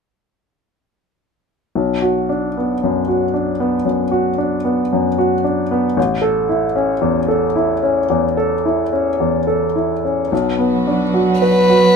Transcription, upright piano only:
1.75 B1
2.02 F#4
2.29 D4
2.57 B3
2.83 F#2
3.08 F#4
3.34 D4
3.60 B3
3.85 F#2
4.11 F#4
4.38 D4
4.65 B3
4.93 F#2
5.18 F#4
5.44 D4
5.71 B3
5.97 A1
6.22 A4
6.49 E4
6.76 C#4
7.01 E2
7.28 A4
7.56 E4
7.83 C#4
8.10 E2
8.37 A4
8.65 E4
8.93 C#4
9.20 E2
9.47 A4
9.76 E4
10.05 C#4
10.32 B1
10.59 B3
10.87 D4
11.14 F#4
11.42 B4
11.70 F#4

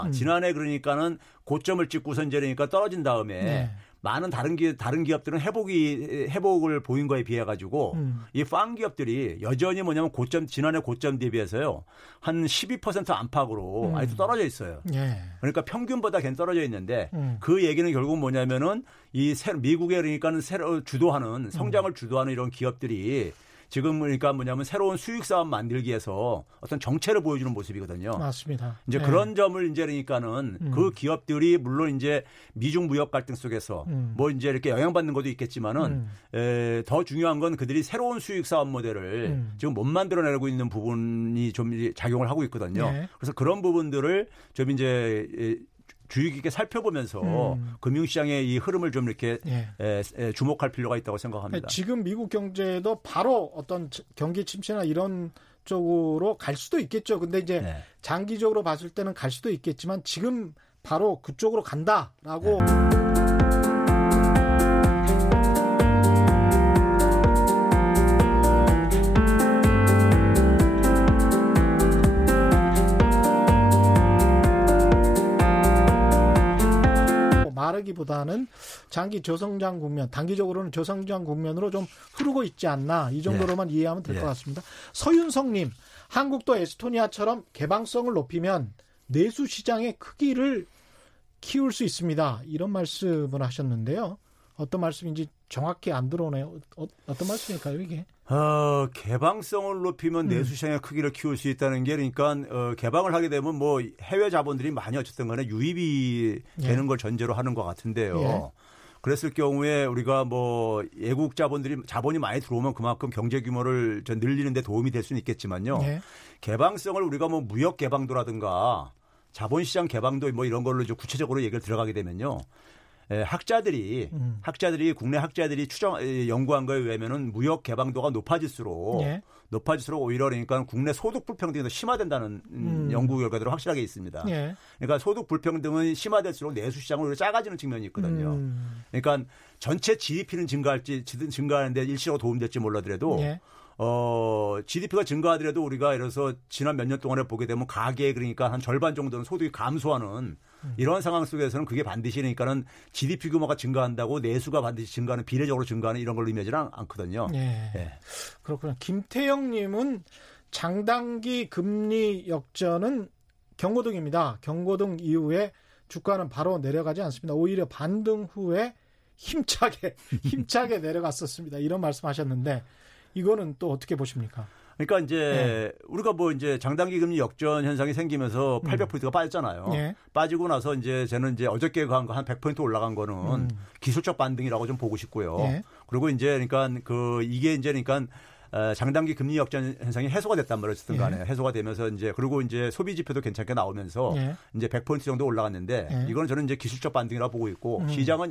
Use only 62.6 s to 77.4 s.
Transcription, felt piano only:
Already playing: F3 A3 C4 F4
62.68 A3
62.92 A4
63.16 F4
63.40 C4
63.63 A3
63.87 F3
64.11 A3
64.35 C4
64.60 F4
64.83 F3
65.08 G3
65.31 A#3
65.55 D4
65.79 A#3
66.03 G3
66.27 F3
66.51 G3
66.75 F4
67.00 D4
67.24 A#3
67.48 G3
67.72 F3
67.96 G3
68.20 A#3
68.43 D4
68.67 E3
68.91 G3
69.15 A3
69.40 C4
69.64 A3
69.88 G3
70.12 E3
70.36 G3
70.60 E4
70.84 C4
71.08 A3
71.32 G3
71.56 E3
71.80 G4
72.04 G3
72.28 C4
72.52 F3
72.76 G3
73.00 A#3
73.24 D4
73.48 A#3
73.72 G3
73.96 F3
74.20 G3
74.44 F4
74.68 D4
74.92 A#3
75.16 G3
75.39 F3
75.64 G3
75.88 A#3
76.12 D4
76.35 F3
76.59 A3
76.83 C4
77.08 F4
77.32 C4

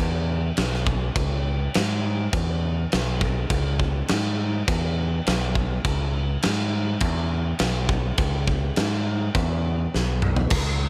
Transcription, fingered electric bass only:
0.00 E2
0.58 B1
1.16 C#2
1.76 G#2
2.33 E2
2.94 B1
3.50 C#2
4.11 G#2
4.68 E2
5.27 B1
5.85 C#2
6.45 G#2
7.01 E2
7.60 B1
8.19 C#2
8.78 G#2
9.35 E2
9.95 B1
10.52 C#2

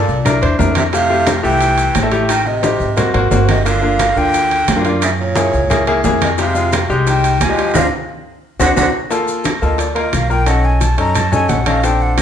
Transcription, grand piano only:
Already playing: A#3 F4 A4
0.25 D4 E4 A#4
0.42 D4 E4 C5
0.59 D4 E4 A#4
0.93 A3 E4 G4
1.10 A3 E4 G4
1.43 A3 E4 G4
2.03 A3 E4 A4
2.12 A3 E4 G4
2.62 C4 D#4 G4
2.97 A#3 C4 F#4
3.14 A#3 C4 F#4
3.31 A#3 C4 F#4
3.65 A#3 D4 F4
3.82 A#3 D4 F4
4.16 A#3 D4 F4
4.76 A#3 D4 F4
4.85 A#3 D4 F4
5.35 A#3 E4 G#4
5.70 A#3 E4 G#4
5.87 A#3 E4 G#4
6.05 A#3 E4 G#4
6.39 G#3 D#4 G4
6.54 G#3 D#4 F4
6.89 G#3 D#4 G4
7.49 G#3 D#4 G4
7.58 G#3 D#4 G4
7.75 C4 D4 F4
8.60 C4 D4 F#4
8.76 C4 D4 F#4
9.11 A#3 F4 A4
9.62 A#3 F4 A4
9.95 A#3 F4 A#4
10.30 A#3 F4 A#4
10.46 C#4 D#4 A4
10.98 C#4 D#4 A4
11.32 C#4 D#4 A4
11.66 C#4 D#4 A4
11.84 C4 D4 A4

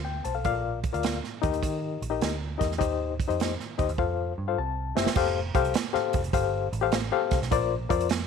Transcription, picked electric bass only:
Already playing: D2
0.25 B1
0.45 A#1
0.94 D2
1.44 D#2
1.53 D#2
1.62 D#3
2.02 A#1
2.22 D2
2.61 E2
2.81 D#2
3.30 F2
3.79 D#2
3.89 D#2
3.99 F2
4.38 G2
4.58 C2
4.97 F#1
5.16 F1
5.55 C2
5.95 muted picked electric bass stroke
6.14 F1
6.33 G1
6.73 A1
6.93 A1
7.32 C2
7.42 B1
7.52 A#1
7.90 F2

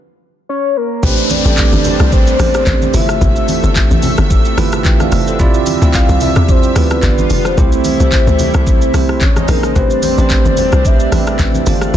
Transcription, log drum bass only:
1.03 A1
1.45 A1
1.73 G1
2.00 C2
2.39 A1
2.67 A1
2.94 G1
3.21 G1
3.63 G1
3.91 A1
4.18 G1
4.58 G1
5.12 F1
5.39 D2
5.82 D2
6.09 C2
6.36 E2
6.76 D2
7.03 G1
7.30 F1
7.58 C2
8.00 C2
8.27 D2
8.54 C2
8.94 C2
9.48 A#1
9.76 A1
10.18 A1
10.45 G1
10.73 C2
11.12 A1
11.39 A1
11.67 G1

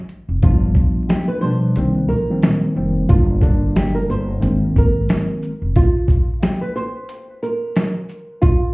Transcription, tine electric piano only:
0.42 F3 G3 B3 D4
1.42 B2 F3 G3 D4
1.77 D#3 G3 A#3 C4
2.30 D#3 G3 A#3 C4
2.75 D#3 G3 A#3 C4
3.08 D3 G3 A#3 D4
3.41 D3 G3 A#3 D4
4.40 D#3 G#3 A#3 C4

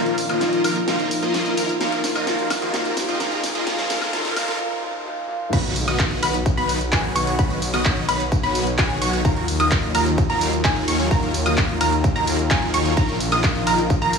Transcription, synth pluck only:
5.53 B5
5.88 D#6
6.23 B5
6.57 B5
6.92 G#5
7.15 C#6
7.39 B5
7.74 D#6
8.09 B5
8.43 B5
8.78 G#5
9.02 C#6
9.25 A#5
9.60 D#6
9.95 A#5
10.30 A#5
10.64 G#5
10.88 C#6
11.11 A#5
11.46 D#6
11.81 A#5
12.16 A#5
12.51 G#5
12.74 C#6
12.97 A#5
13.32 D#6
13.67 A#5
14.02 A#5

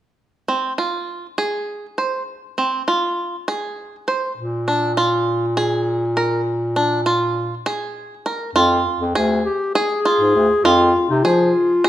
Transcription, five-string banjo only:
0.48 C4
0.78 F4
1.38 G#4
1.98 C5
2.58 C4
2.88 F4
3.48 G#4
4.08 C5
4.68 D4
4.97 F4
5.57 G#4
6.17 A#4
6.76 D4
7.06 F4
7.66 G#4
8.26 A#4
8.56 F4
9.15 G#4
9.75 G#4
10.05 F4
10.65 F4
11.25 G#4
11.84 G#4

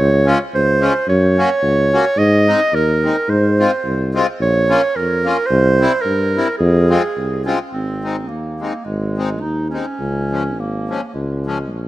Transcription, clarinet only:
0.00 C#5
0.55 C5
1.09 C#5
2.19 D#5
2.75 A#4
3.30 C5
4.42 C#5
4.96 A#4
5.46 C5
6.01 A#4
6.58 G#4
7.45 C#4
7.72 C4
8.28 A#3
8.84 G#3
9.41 D#4
9.70 C#4
10.60 A#3
11.08 A#3
11.13 G#3

